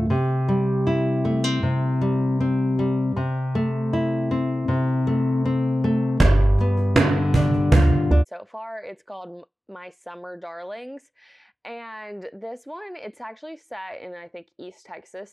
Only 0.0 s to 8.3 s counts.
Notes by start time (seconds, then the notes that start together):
0.10 C3
0.48 G3
0.87 E4
1.25 A3
1.44 C4
1.63 C3
2.01 G3
2.40 C4
2.79 G3
3.16 C3
3.55 A3
3.93 E4
4.31 C4
4.68 C3
5.07 A3
5.45 C4
5.84 A3
6.20 G1 G2, cajon bass, cajon slap
6.59 B3, cajon slap
6.77 cajon slap
6.96 D3, cajon slap
7.34 D4, cajon bass
7.53 cajon slap
7.72 D2 F4, cajon bass
8.11 D2 D4